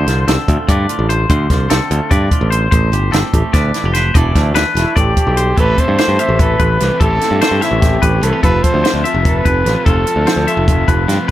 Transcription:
Already playing: D3 C5
0.07 C2 F4, snare, closed hi-hat
0.28 C2 C4 A4, snare, closed hi-hat
0.48 D2 A3 F4, kick, closed hi-hat
0.68 G2 B4 D5, kick, closed hi-hat
0.89 A2 F4, closed hi-hat
0.99 A1
1.09 C5, closed hi-hat
1.29 D2 D3 C5, kick, closed hi-hat
1.50 C2 F4, kick, snare, closed hi-hat
1.70 C2 C4 A4, snare, closed hi-hat
1.91 D2 A3 F4, closed hi-hat
2.11 G2 B4 D5, kick, closed hi-hat
2.31 A2 F4, kick, closed hi-hat
2.41 A1
2.50 C5, closed hi-hat
2.71 A1 A2 C5, kick, closed hi-hat
2.92 G1 G4, closed hi-hat
3.12 G1 C4 A4, snare, closed hi-hat
3.33 A1 A3 G4, kick, closed hi-hat
3.53 D2 B4 D5, kick, snare, closed hi-hat
3.74 E3 E4, snare, closed hi-hat
3.84 F1 G4
3.94 B4 C5, snare, closed hi-hat
4.14 E1 E3 A3 D4 E4 A4 D5, kick, closed hi-hat
4.35 D2 E4, kick, snare, closed hi-hat
4.54 D2 D4 B4, snare, closed hi-hat
4.75 E1 A3 E4, snare, closed hi-hat
4.96 A1 E3 G4 D5, kick, closed hi-hat
5.16 F3, kick, closed hi-hat
5.27 B1
5.37 G3 C5, closed hi-hat
5.56 A1 A2 E3 A3 C4 E4 G4 A4 B4, kick, closed hi-hat
5.77 A3 C4 E4 C5, kick, closed hi-hat
5.88 G2
5.97 A2 E3 A3 C4 E4 C5, snare, closed hi-hat
6.08 G2
6.18 A3 C4 E4 G4 E5, closed hi-hat
6.29 A1
6.39 A4 B4, kick, closed hi-hat
6.59 A1 E3 B4, kick, closed hi-hat
6.80 C2 E3 A3 C4 E4 G4, snare, closed hi-hat
7.00 A1 A2 E3 A3 C4 E4 G4 A4, kick, closed hi-hat
7.20 A3 C4 E4, snare, closed hi-hat
7.24 C4
7.31 G2
7.40 A2 E3 A3 C4 E4 C5, snare, closed hi-hat
7.51 G2
7.60 A3 C4 E4 E5, snare, closed hi-hat
7.64 C4
7.71 A1
7.81 C4 G4, kick, snare, closed hi-hat
8.02 A1 E3 B4, kick, closed hi-hat
8.22 C2 E3 A3 C4 E4 A4, closed hi-hat
8.33 G4
8.42 F1 F3 A3 C4 F4 A4 B4, kick, closed hi-hat
8.63 A3 C4 F4 C5, kick, closed hi-hat
8.74 D2
8.83 F3 A3 C4 F4 C5, snare, closed hi-hat
8.94 D2
9.03 A3 C4 F4 E5, closed hi-hat
9.14 F1
9.25 A4 B4, kick, closed hi-hat
9.45 F1 C3 B4, kick, closed hi-hat
9.65 A1 F3 A3 C4 F4, snare, closed hi-hat
9.85 F1 F3 A3 C4 F4 A4, kick, closed hi-hat
9.89 F4
10.06 A3 C4 F4, closed hi-hat
10.16 D2
10.25 F3 A3 C4 F4 C5, snare, closed hi-hat
10.36 D2
10.46 A3 C4 F4 E5, closed hi-hat
10.57 F1
10.68 F4, kick, closed hi-hat
10.88 F1 C3 B4, kick, closed hi-hat
11.08 G2 F3 A3 C4 F4, snare, closed hi-hat
11.27 C3

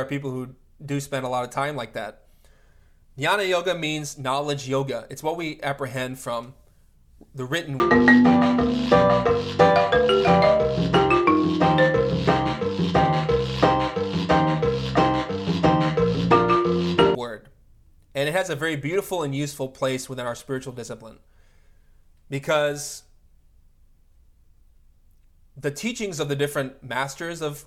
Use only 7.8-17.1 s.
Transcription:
Already playing: F4
7.91 G1 B3, bombo low, bombo rim, cowbell, high conga, long guiro
8.08 B3
8.24 G4 B4 D5, bombo rim, cowbell, high conga, short guiro
8.41 bombo rim, short guiro
8.58 D2, bombo low, bombo rim, cowbell, high conga, long guiro
8.91 B1 G4 B4 D5, bombo low, bombo rim, cowbell, high conga, short guiro
9.10 bombo rim, short guiro
9.25 G1, bombo low, bombo rim, cowbell, high conga, long guiro
9.59 G4 B4 D5, bombo rim, cowbell, high conga, short guiro
9.76 F5, bombo rim, short guiro
9.92 D2 B4, bombo low, bombo rim, cowbell, high conga, long guiro
10.09 G4
10.25 F2 G4 B4 D5 F5, bombo rim, cowbell, high conga, low conga, short guiro
10.42 D2 D#5, bombo rim, short guiro
10.60 C2, bombo low, cowbell, high conga, long guiro
10.77 high conga
10.93 D#4 G4 C5, bombo rim, cowbell, high conga, short guiro
11.10 F4, short guiro
11.27 G2 D#4, cowbell, high conga, long guiro
11.44 high conga
11.60 D#2 D#4 G4 C5, bombo low, bombo rim, cowbell, high conga, short guiro
11.78 C5, short guiro
11.94 C2, bombo low, cowbell, high conga, long guiro
12.11 high conga
12.27 D#4 G4 C5, bombo rim, cowbell, high conga, short guiro
12.45 low conga, short guiro
12.61 G2, cowbell, high conga, long guiro
12.79 high conga
12.94 D#2 D#4 G4 C5, bombo low, bombo rim, cowbell, high conga, low conga, low timbale, short guiro
13.13 short guiro
13.29 C2, bombo low, cowbell, high conga, long guiro
13.62 D#4 G4 C5, bombo rim, cowbell, high conga, short guiro
13.80 short guiro
13.96 G2, cowbell, high conga, long guiro
14.13 high conga
14.29 D#2 D#4 G4 C5, bombo low, bombo rim, cowbell, high conga, short guiro
14.47 short guiro
14.62 C2, bombo low, cowbell, high conga, long guiro
14.95 D#4 G4 C5, bombo rim, cowbell, high conga, short guiro
15.14 short guiro
15.29 G2, cowbell, high conga, long guiro
15.47 high conga
15.63 D#2 D#4 G4 C5, bombo low, bombo rim, cowbell, high conga, low conga, short guiro
15.80 short guiro
15.97 A#1, bombo low, cowbell, high conga, long guiro
16.14 high conga
16.30 D4 F4 A#4, bombo rim, cowbell, high conga, short guiro
16.48 F4, short guiro
16.65 F2, cowbell, high conga, long guiro
16.98 D2 D4 F4 G4 A#4, bombo low, bombo rim, cowbell, high conga, low timbale, short guiro

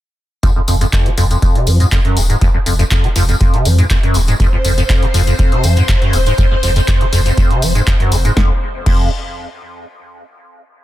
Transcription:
0.43 F2, kick, closed hi-hat, tambourine
0.56 F2
0.68 F1 F2, open hi-hat, tambourine
0.81 F2, closed hi-hat, tambourine
0.93 F2, kick, clap, closed hi-hat
1.06 D#3, closed hi-hat
1.17 F1 F2, open hi-hat, tambourine
1.31 F2, closed hi-hat, tambourine
1.42 F2, kick, closed hi-hat, tambourine
1.55 C3, closed hi-hat
1.67 F2 F3, open hi-hat, tambourine
1.80 G#2, closed hi-hat, tambourine
1.91 F2, kick, clap, closed hi-hat, tambourine
2.05 F#2, closed hi-hat
2.17 D#1 D#2, open hi-hat, tambourine
2.30 G#2, closed hi-hat, tambourine
2.41 F2, kick, closed hi-hat, tambourine
2.54 F2
2.66 F1 F2, open hi-hat, tambourine
2.79 F2, closed hi-hat, tambourine
2.91 F2, kick, clap, closed hi-hat
3.04 D#3, closed hi-hat
3.16 F1 F2, open hi-hat, tambourine
3.29 F2, closed hi-hat, tambourine
3.41 F2, kick, closed hi-hat
3.54 C3, closed hi-hat
3.65 F2 F3, open hi-hat, tambourine
3.78 G#2, closed hi-hat, tambourine
3.90 F2, kick, clap, closed hi-hat, tambourine
4.03 F#2, closed hi-hat
4.14 D#1 D#2, open hi-hat, tambourine
4.27 G#2, closed hi-hat, tambourine
4.40 F2 C5, kick, closed hi-hat, tambourine
4.53 F2
4.65 F1 F2, open hi-hat, tambourine
4.78 F2, closed hi-hat, tambourine
4.89 F2, kick, clap, closed hi-hat
5.02 D#3, closed hi-hat
5.14 F1 F2, open hi-hat, tambourine
5.27 F2, closed hi-hat, tambourine
5.38 F2, kick, closed hi-hat, tambourine
5.52 C3, closed hi-hat
5.64 F2 F3, open hi-hat, tambourine
5.76 G#2, closed hi-hat, tambourine
5.88 F2, kick, clap, closed hi-hat, tambourine
6.02 F#2, closed hi-hat
6.13 D#1 D#2, open hi-hat, tambourine
6.26 G#2, closed hi-hat, tambourine
6.38 F2, kick, closed hi-hat, tambourine
6.51 F2
6.63 F1 F2, open hi-hat, tambourine
6.76 F2, closed hi-hat, tambourine
6.88 F2, kick, clap, closed hi-hat
7.01 D#3, closed hi-hat
7.13 F1 F2, open hi-hat, tambourine
7.26 F2, closed hi-hat, tambourine
7.37 F2, kick, closed hi-hat, tambourine
7.51 C3, closed hi-hat
7.62 F1 F3, open hi-hat, tambourine
7.75 G#2, closed hi-hat, tambourine
7.87 F2, kick, clap, closed hi-hat
8.00 F#2, closed hi-hat
8.12 F1 D#2, open hi-hat, tambourine
8.25 G#2, closed hi-hat, tambourine
8.37 F1 F2, kick, snare
8.86 F1 F2, kick, crash

